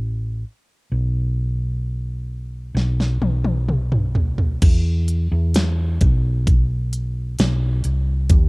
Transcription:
Already playing: A1
0.92 B1
2.75 B1, snare
3.00 snare
3.21 B1, high tom
3.44 high tom
3.69 mid tom
3.92 mid tom
4.15 floor tom
4.38 floor tom
4.62 E2, kick, closed hi-hat, crash
5.08 closed hi-hat
5.32 E2
5.54 snare, closed hi-hat
6.01 B1, kick, closed hi-hat
6.47 kick, closed hi-hat
6.93 closed hi-hat
7.39 B1, snare, closed hi-hat
7.84 C2, closed hi-hat
8.29 D#2, kick, closed hi-hat

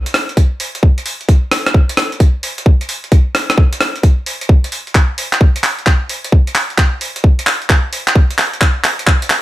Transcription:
0.06 closed hi-hat
0.14 cross-stick, open hi-hat
0.29 closed hi-hat
0.37 kick, closed hi-hat
0.60 open hi-hat
0.75 closed hi-hat
0.83 kick
0.98 closed hi-hat
1.06 open hi-hat
1.21 closed hi-hat
1.29 kick, closed hi-hat
1.51 cross-stick, open hi-hat
1.67 cross-stick, closed hi-hat
1.74 kick
1.89 closed hi-hat
1.97 cross-stick, open hi-hat
2.12 closed hi-hat
2.20 kick, closed hi-hat
2.43 open hi-hat
2.58 closed hi-hat
2.66 kick
2.81 closed hi-hat
2.89 open hi-hat
3.04 closed hi-hat
3.12 kick, closed hi-hat
3.35 cross-stick, open hi-hat
3.50 cross-stick, closed hi-hat
3.58 kick
3.73 closed hi-hat
3.81 cross-stick, open hi-hat
3.96 closed hi-hat
4.03 kick, closed hi-hat
4.26 open hi-hat
4.41 closed hi-hat
4.49 kick
4.64 closed hi-hat
4.72 open hi-hat
4.87 closed hi-hat
4.95 kick, clap, closed hi-hat
5.18 open hi-hat
5.33 clap, closed hi-hat
5.41 kick
5.56 closed hi-hat
5.64 clap, open hi-hat
5.79 closed hi-hat
5.87 kick, clap, closed hi-hat
6.09 open hi-hat
6.24 closed hi-hat
6.32 kick
6.47 closed hi-hat
6.55 clap, open hi-hat
6.70 closed hi-hat
6.78 kick, clap, closed hi-hat
7.01 open hi-hat
7.16 closed hi-hat
7.24 kick
7.39 closed hi-hat
7.47 clap, open hi-hat
7.62 closed hi-hat
7.70 kick, clap, closed hi-hat
7.93 open hi-hat
8.08 clap, closed hi-hat
8.15 kick
8.31 closed hi-hat
8.38 clap, open hi-hat
8.54 closed hi-hat
8.61 kick, clap, closed hi-hat
8.84 clap, open hi-hat
8.99 closed hi-hat
9.07 kick, clap
9.22 closed hi-hat
9.30 clap, open hi-hat

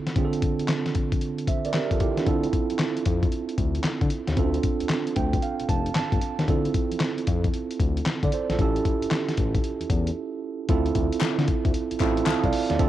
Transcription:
Already playing: D3 C4 E4 F4 A4
0.07 snare, closed hi-hat
0.16 D3 C4 D4 F4 G#4, kick, closed hi-hat
0.25 A4
0.33 closed hi-hat
0.42 kick, closed hi-hat
0.60 closed hi-hat
0.69 snare, clap, closed hi-hat
0.86 snare, closed hi-hat
0.95 kick, closed hi-hat
1.12 kick, closed hi-hat
1.21 closed hi-hat
1.38 closed hi-hat
1.47 C5 E5, kick, closed hi-hat
1.65 A#4 D5, closed hi-hat
1.74 G4 A#4, snare, clap, closed hi-hat
1.91 F4 A4, kick, closed hi-hat
2.00 E4 G4, kick, closed hi-hat
2.17 D4 F4, snare, closed hi-hat
2.26 D2 C4 E4 F4 A4, kick, closed hi-hat
2.44 closed hi-hat
2.53 kick, closed hi-hat
2.70 F2, closed hi-hat
2.79 snare, clap, closed hi-hat
2.97 closed hi-hat
3.05 F2, kick, closed hi-hat
3.23 kick, closed hi-hat
3.32 closed hi-hat
3.49 closed hi-hat
3.58 D2, kick, closed hi-hat
3.75 closed hi-hat
3.84 snare, clap, closed hi-hat
4.01 D3, kick, closed hi-hat
4.10 closed hi-hat
4.27 D#2, snare, closed hi-hat
4.36 D2 C4 C#4 F4 A4, kick, closed hi-hat
4.44 D4
4.54 closed hi-hat
4.63 kick, closed hi-hat
4.80 D2, closed hi-hat
4.89 snare, clap, closed hi-hat
5.07 closed hi-hat
5.16 D2 G5, kick, closed hi-hat
5.33 kick, closed hi-hat
5.42 F5, closed hi-hat
5.60 F1, closed hi-hat
5.69 F1 A5, kick, closed hi-hat
5.86 closed hi-hat
5.95 G1 A5, snare, clap, closed hi-hat
6.12 G1, kick, closed hi-hat
6.21 closed hi-hat
6.39 D#2, snare, closed hi-hat
6.48 D2 C4 E4 F4 A4, kick, closed hi-hat
6.65 closed hi-hat
6.74 kick, closed hi-hat
6.92 F2, closed hi-hat
7.00 snare, clap, closed hi-hat
7.18 closed hi-hat
7.27 F2, kick, closed hi-hat
7.44 kick, closed hi-hat
7.54 closed hi-hat
7.71 closed hi-hat
7.80 D2, kick, closed hi-hat
7.97 closed hi-hat
8.06 snare, clap, closed hi-hat
8.23 D3 D5, kick, closed hi-hat
8.32 A4 C5, closed hi-hat
8.50 A#1 F4 A4, snare, closed hi-hat
8.59 A1 C#4 E4 G4 A4, kick, closed hi-hat
8.76 closed hi-hat
8.85 kick, closed hi-hat
9.02 A1, closed hi-hat
9.11 snare, clap, closed hi-hat
9.29 snare, closed hi-hat
9.37 A1, kick, closed hi-hat
9.55 kick, closed hi-hat
9.64 closed hi-hat
9.81 E2, closed hi-hat
9.90 E2, kick, closed hi-hat
10.07 closed hi-hat
10.69 D2 C4 E4 F4 A4, kick, closed hi-hat
10.86 closed hi-hat
10.95 D2, kick, closed hi-hat
11.13 closed hi-hat
11.21 D3, snare, clap, closed hi-hat
11.38 D3, snare, closed hi-hat
11.48 kick, closed hi-hat
11.65 D2, kick, closed hi-hat
11.74 closed hi-hat
11.91 A1, closed hi-hat
12.00 A1 C4 E4 F4 A4, kick, clap, closed hi-hat
12.17 closed hi-hat
12.26 C2 F5 A5, snare, clap, closed hi-hat
12.44 C2 D5 F5, kick, closed hi-hat
12.53 open hi-hat
12.70 D#2 D5, snare, closed hi-hat
12.79 D2 C4 D4 F4 A4, kick, closed hi-hat

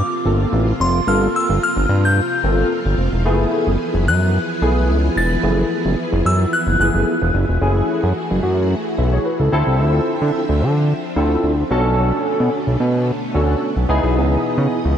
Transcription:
Already playing: C3 F3 A#3 F4 D6
0.25 G1 A#3 C4 F4 A4
0.53 A1
0.80 F1 C6
1.07 G1 A#3 C4 F4 A4 F6
1.36 E6
1.50 G1
1.63 F6
1.77 G1
1.89 G2
2.05 G6
2.44 G1 A#3 C4 F4 A4
2.85 G1
2.98 F1
3.13 E1
3.25 F#1 E3 A3 B3 E4 G#4
3.67 F#1
3.94 F#1
4.07 F#2 F#6
4.62 B1 A3 B3 E4 G#4
4.89 C#2
5.17 E1 A6
5.43 F#1 A3 B3 E4 G#4
5.86 F#1
6.13 F#1
6.25 F#2 E6
6.53 F#6
6.67 F#1
6.80 F#1 A3 B3 E4 G#4 F#6
6.94 F#1
7.22 E1
7.34 F#1
7.49 E1
7.61 F#1 E3 A3 C#4 E4 F#4 G#4
8.03 F#2
8.31 F#1
8.43 F#2
8.98 B1 B4 E5
9.12 G#4 C#5
9.25 F#4 B4
9.39 C#2 E4 A4
9.52 D2 D3 F3 C4 E4 F4 A4 E5
9.67 C2
9.80 D2
10.22 D3
10.49 D2
10.62 D3
11.16 D2 C4 E4 F4 A4
11.43 D2
11.71 B1 B2 D3 A3 B3 C#4 D4 F#4 A4
12.40 B2
12.67 B1
12.80 B2
13.34 D2 C#4 D4 F#4 A4
13.76 B1
13.89 C#2 E3 B3 D#4 E4 G#4 D#5
14.03 B1
14.17 C#2
14.58 C#3
14.85 C#2

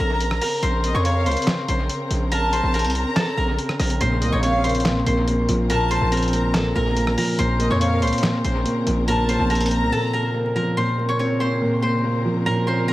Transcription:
Already playing: C#3 C4 A#4 C5 C6
0.00 A#1 A#4 A#5
0.21 closed hi-hat
0.31 cross-stick
0.42 A#4 A#5, open hi-hat
0.63 A#1 C5 C6, closed hi-hat
0.84 D#5, closed hi-hat
0.94 F2 C#5 C#6
1.05 C#5 F5 C#6, closed hi-hat
1.26 C#2 C5 C6, closed hi-hat
1.31 closed hi-hat
1.37 closed hi-hat
1.42 closed hi-hat
1.47 snare, clap
1.68 A#1 C5 C6, closed hi-hat
1.89 closed hi-hat
2.11 A#1, closed hi-hat
2.32 A#4 A5 A#5, closed hi-hat
2.53 C5 C6, closed hi-hat
2.63 A#1
2.74 A#4 A#5, closed hi-hat
2.79 closed hi-hat
2.85 C2, closed hi-hat
2.90 closed hi-hat
2.95 A#5, closed hi-hat
3.16 A4 A5, snare, clap, closed hi-hat
3.37 A#1 A#4 A#5
3.58 closed hi-hat
3.69 cross-stick
3.79 A#1 A#4 A#5, cross-stick, closed hi-hat, open hi-hat
3.90 closed hi-hat
4.01 A#1 A#2 A#4 C5 C6, closed hi-hat
4.22 C2 A#3 D#5, closed hi-hat
4.32 A#1 C#5 C#6
4.43 C4 C#5 F5 C#6, closed hi-hat
4.64 A#3 C5 C6, closed hi-hat
4.69 closed hi-hat
4.75 closed hi-hat
4.80 closed hi-hat
4.85 A#2, snare, clap, closed hi-hat
5.06 A#1 A#3 C5 C6, closed hi-hat
5.28 A#3, closed hi-hat
5.49 A#1 F3, closed hi-hat
5.70 A#2 A#4 A5 A#5, closed hi-hat
5.91 A#3 C5 C6, closed hi-hat
6.01 A#1
6.12 C4 A#4 A#5, closed hi-hat
6.17 closed hi-hat
6.23 closed hi-hat
6.28 closed hi-hat
6.33 A#3 A#5, closed hi-hat
6.54 A#2 A4 A5, snare, clap, closed hi-hat
6.75 A#1 A#3 A#4 A#5
6.96 A#3, closed hi-hat
7.07 cross-stick
7.18 F3 A#4 A#5, open hi-hat
7.39 A#1 A#2 C#3 C4 C5 C6, closed hi-hat
7.59 A#3 D#5, closed hi-hat
7.70 F2 C#5 C#6
7.80 C4 C#5 F5 C#6, closed hi-hat
8.02 C#2 A#3 C5 C6, closed hi-hat
8.07 closed hi-hat
8.13 closed hi-hat
8.18 closed hi-hat
8.23 A#2, snare, clap, closed hi-hat
8.44 A#1 A#3 C5 C6, closed hi-hat
8.65 A#3, closed hi-hat
8.87 A#1 F3, closed hi-hat
9.07 A#2 A#4 A5 A#5, closed hi-hat
9.29 A#3 C5 C6, closed hi-hat
9.39 A#1
9.50 C4 A#4 A#5, closed hi-hat
9.55 closed hi-hat
9.61 closed hi-hat
9.66 closed hi-hat
9.71 A#3 A#5, closed hi-hat
9.82 C2
9.92 A#2 A4 A5
10.13 A#3 A#4 A#5
10.34 A#3
10.56 F3 A#4 A#5
10.77 A#2 C#3 C4 A#4 C5 C6
10.98 A#3
11.09 C#5 C#6
11.19 C4 C#5 C#6
11.40 A#3 C5 C6
11.61 A#2
11.82 A#3 C5 C6
12.04 A#3
12.25 F3
12.46 A#2 A#4 A#5
12.67 A#3 C5 C6
12.88 C4 A#4 A#5

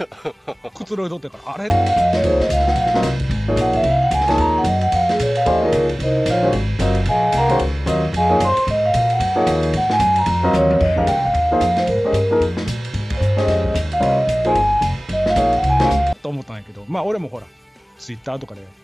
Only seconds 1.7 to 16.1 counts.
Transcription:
Already playing: F3 A#3 D#4 G#4 C#5
1.70 F#2, ride
1.74 F#5
1.86 F5, ride
1.96 F2 D#5, hi-hat pedal
2.13 C#5, snare, ride
2.22 D#2 F3 A#3 D#4 G#4 C5 C#5, ride
2.32 C#2
2.39 A#1 D#5, snare
2.49 C#2 F5, hi-hat pedal, ride
2.59 snare
2.67 F#5, snare
2.75 A#1, ride
2.80 F5
2.86 snare
2.94 F#3 C4 F4 A#4 D#5, snare
3.02 C2, snare, hi-hat pedal, ride
3.20 kick, ride
3.29 G#1, ride
3.48 F3 A#3 D#4 G#4 C#5
3.56 A#1, hi-hat pedal, ride
3.61 F#5
3.73 E5, kick, ride
3.83 C2, ride
3.89 F5
4.03 F#5
4.11 C#2 G#5, hi-hat pedal, ride
4.20 snare
4.28 F3 A#3 D#4 G#4 C#5 A5, snare, ride
4.38 D#2 A#5, ride
4.58 F#5
4.64 F#2, hi-hat pedal, ride
4.68 D#5
4.81 F#5, ride
4.92 F2 F5, ride
5.09 G#4, snare, ride
5.19 A#2 C#5, hi-hat pedal, ride
5.35 F5, ride
5.45 D#2 E3 A3 D4 G4 C5 D#5, ride
5.62 F3 A#3 D#4 G#4 A#4 C#5
5.72 C#2, hi-hat pedal, ride
5.89 ride
5.99 C2, ride
6.03 D#4 A#4 C5 D#5
6.26 A#1, hi-hat pedal, ride
6.30 F4 C5 C#5 F5
6.43 D#3 G#3 C#4 F#4 C5
6.53 G#1, ride
6.79 F#1 F#3 C4 F4 A#4 D#5, hi-hat pedal, ride
6.95 ride
7.06 A#1 D#5 G#5, ride
7.10 G#4 F5
7.32 C2, hi-hat pedal, ride
7.37 A#4 F5 F#5 A#5
7.49 D#3 G#3 C#4 F#4 C5, ride
7.59 C#2, ride
7.86 D#2 F#3 C4 F4 A#4 D#5, hi-hat pedal, ride
8.13 F2, ride
8.17 G#4 D#5 F5 G#5
8.30 F3 A#3 D#4 G#4 C#5
8.40 F#2, hi-hat pedal, ride
8.45 C5 C6
8.57 muted upright bass stroke, ride
8.67 G#2 D#5, ride
8.86 F5
8.94 A#2, hi-hat pedal, ride
9.10 F#5, ride
9.20 F#2, ride
9.36 F3 A#3 D#4 G#4 C#5
9.46 D#2, hi-hat pedal, ride
9.63 ride
9.73 G#2 F#5, ride
9.90 G#5, snare
9.99 F#2, hi-hat pedal, ride
10.16 A#5, ride
10.26 F2, ride
10.43 F#3 C4 F4 A#4 D#5
10.53 D#2 C#5, hi-hat pedal, high tom
10.71 high tom
10.80 F2 D#5, kick, crash
10.96 D#3 G#3 C#4 G4 A#4 F5, kick
11.07 C#2 G5, hi-hat pedal, ride
11.16 C2
11.25 G#1 F5
11.33 D#2, ride
11.51 F3 A#3 D#4 G#4 C5
11.60 F2, hi-hat pedal, ride
11.76 C5, snare, ride
11.87 G#2 A#4, ride
12.02 G#3 C#4 G4 C5 D#5, muted upright bass stroke
12.12 G2, hi-hat pedal, ride
12.30 F3 A#3 D#4 G#4 A#4
12.40 F2, ride
12.57 snare
12.66 A#2, hi-hat pedal, ride
12.85 ride
12.94 G#2, ride
13.10 kick, ride
13.17 G2 C5
13.22 hi-hat pedal
13.36 G#3 C#4 G4 C5 D#5, snare, ride
13.41 D#5
13.47 F2, snare, ride
13.64 kick
13.74 D#2, hi-hat pedal, ride
13.92 F5, ride
14.00 C2 G3 C4 F4 A#4 C#5 D#5, ride
14.27 A#1, hi-hat pedal, ride
14.45 F3 A#3 D#4 G#4 C5 G#5, ride
14.54 G1, ride
14.81 F1, hi-hat pedal, ride
14.98 muted upright bass stroke
15.09 F#1, ride
15.13 D#5
15.26 F5, snare
15.36 A#1 F3 A#3 D#4 G#4 C#5, hi-hat pedal, ride
15.53 F#5, ride
15.62 C2, ride
15.69 G#5
15.80 D#3 G#3 C#4 F#4 C5, snare, ride
15.85 F5
15.90 C#2, hi-hat pedal
16.06 ride

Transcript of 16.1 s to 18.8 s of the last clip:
と思ったんやけど。まあ俺もほらツイッターとかで